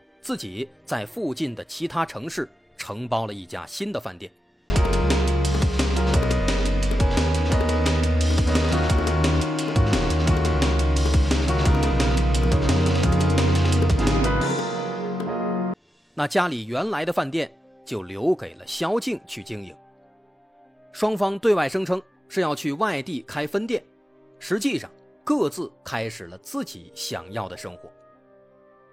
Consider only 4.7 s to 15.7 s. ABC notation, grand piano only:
X:1
M:4/4
L:1/16
Q:"Swing 16ths" 1/4=174
K:Gb
V:1 name="Grand piano"
[G,FAB]12- [G,FAB]2 [G,FAB]2 | [=B,^A^c^d]8- [B,Acd]2 [B,Ac_a] z4 z | [=B,^A^c^d]8- [B,Acd]3 [B,Acd]3 [E,_DFG]2 | [E,DFG]8- [E,DFG]2 [E,DFG] z4 z |
[E,DFG]12- [E,DFG]2 [E,DFG]2 | [D,CEFB]8- [D,CEFB]2 [D,CEFd] z4 z | [D,CEFA]8- [D,CEFA]3 [D,CEFA]3 [D,CEFc]2 | [G,FAB]8- [G,FAB]2 [G,FAe] z4 z |]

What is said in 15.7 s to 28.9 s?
那家里原来的饭店就留给了萧静去经营。双方对外声称是要去外地开分店，实际上各自开始了自己想要的生活。